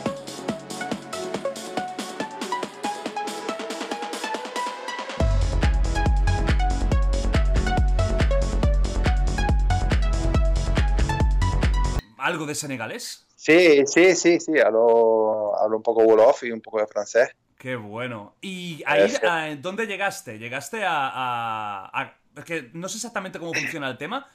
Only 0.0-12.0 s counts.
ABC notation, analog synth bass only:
X:1
M:4/4
L:1/16
Q:1/4=140
K:F#m
V:1 name="Analog synth bass" clef=bass
z2 F,,, F,,, z2 F,,, F,,, z2 F,, F,,, z2 F,,, F,,, | z2 F,,, F,,, z2 F,,, F,,, z2 F,, F,,, z2 F,,, F,,, | z2 F,,, F,,, z2 F,,, F,,, z2 F,,, F,,, z4 | z2 F,,, F,,, z2 F,,, F,,, z2 F,, F,,, z2 F,,, F,,, |
z2 F,,, F,,, z2 F,,, F,,, z2 F,, F,,, z2 F,,, F,,, | z2 F,,, F,,, z2 F,,, F,,, z2 F,, F,,, z2 F,,, F,,, | z2 F,,, F,,, z2 F,,, F,,, z2 F,, F,,, z2 F,,, F,,, |]